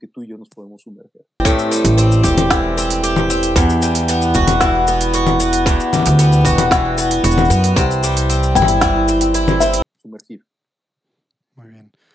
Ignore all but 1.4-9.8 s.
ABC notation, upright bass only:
X:1
M:4/4
L:1/16
Q:1/4=114
K:Em
V:1 name="Upright bass" clef=bass
z3 A,,,3 E,,,8- E,,,2 | E,,6 E,,,8- E,,,2- | E,,, z2 D,,3 E,,,6 E,,,2 F,,2 | C,,6 G,,,8- G,,,2 |]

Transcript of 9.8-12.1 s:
sumergir. Muy bien.